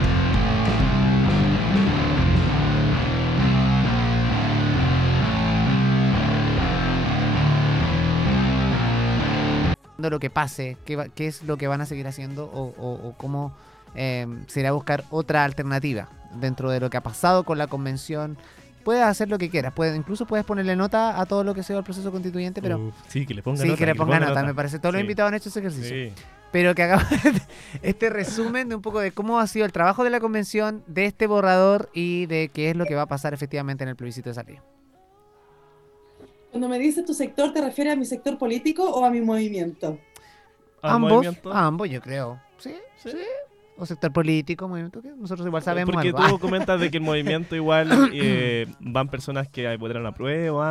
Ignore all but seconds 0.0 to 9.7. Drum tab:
RD |b---b-----------|----------------|----------------|----------------|
SD |----o---o--o---o|----------------|----------------|----------------|
T1 |---------o------|----------------|----------------|----------------|
T2 |------------o---|----------------|----------------|----------------|
FT |--------------o-|----------------|----------------|----------------|
BD |o-o--o----------|----------------|----------------|----------------|